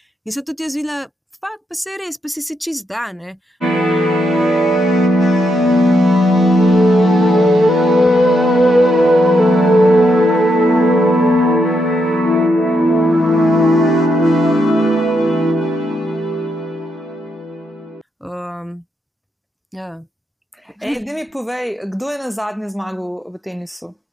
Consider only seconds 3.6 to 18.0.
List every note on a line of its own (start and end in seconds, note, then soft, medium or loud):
3.60 12.22 E3 medium
3.60 12.22 F#3 medium
3.60 12.22 B3 medium
3.60 12.22 E4 medium
3.60 12.22 A4 medium
3.60 12.22 D5 medium
6.57 7.69 A4 medium
7.68 9.39 B4 loud
9.39 11.62 A4 loud
12.23 15.58 E3 medium
12.23 15.60 E3 medium
12.23 15.58 B3 medium
12.23 15.58 E4 medium
12.39 15.74 A3 medium
12.58 15.93 D4 medium
12.76 16.11 G4 medium
12.90 16.25 B4 medium